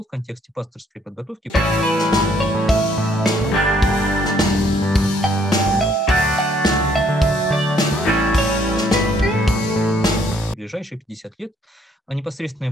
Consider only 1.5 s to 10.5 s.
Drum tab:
HH |o---o---o---o---|o---o---o---o---|o---o---o---o---|o---o---o---o---|
SD |---oo-------o---|---oo-------o---|----o-------o---|---oo-------o---|
BD |o-------o-------|o-------o-------|o-------o-------|o-----o-o-------|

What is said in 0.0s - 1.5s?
в контексте пасторской подготовки